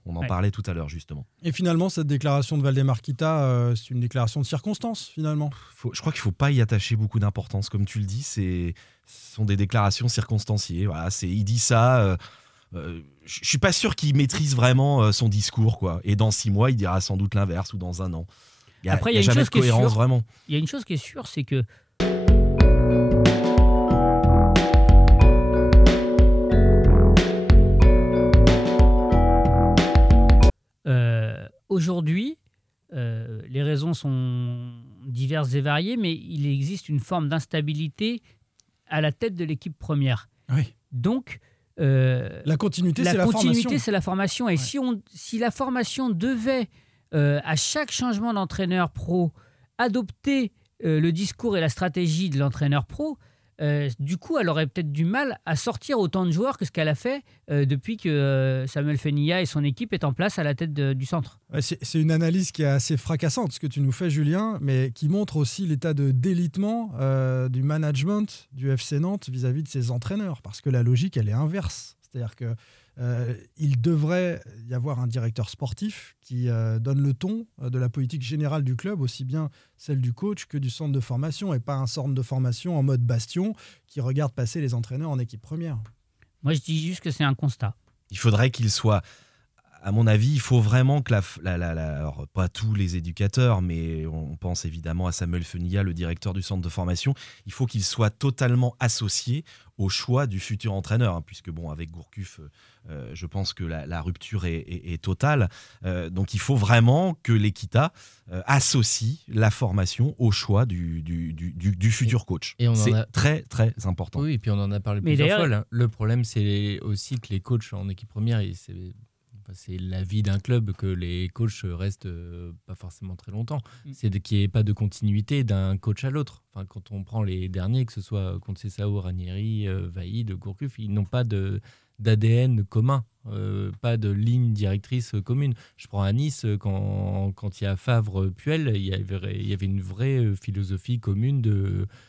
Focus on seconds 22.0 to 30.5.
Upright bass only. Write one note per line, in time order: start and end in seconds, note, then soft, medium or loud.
22.28 22.58 F#1 medium
22.60 23.07 B1 loud
23.11 23.24 A1 medium
23.91 24.21 E1 loud
24.23 24.53 E1 loud
24.89 25.19 F#1 medium
25.21 25.68 B1 loud
25.73 25.86 A1 medium
26.52 26.82 F#1 loud
26.84 27.14 E1 medium
27.50 27.80 F#1 medium
27.82 28.29 B1 loud
28.34 28.47 A1 medium
29.12 29.42 E1 loud
29.45 29.75 E1 medium
30.11 30.40 F#1 medium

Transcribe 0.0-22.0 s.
On en parlait tout à l'heure justement. Et finalement, cette déclaration de Valdemar Kita, euh, c'est une déclaration de circonstance, finalement. Faut- je crois qu'il faut pas y attacher beaucoup d'importance, comme tu le dis. C'est, ce sont des déclarations circonstanciées. Voilà, c'est, il dit ça. euh, euh, je suis pas sûr qu'il maîtrise vraiment euh, son discours, quoi. Et dans six mois, il dira sans doute l'inverse ou dans un an. A, Après, il y a il y a une chose de qui est sûre. vraiment. Il y a une chose qui est sûre, c'est que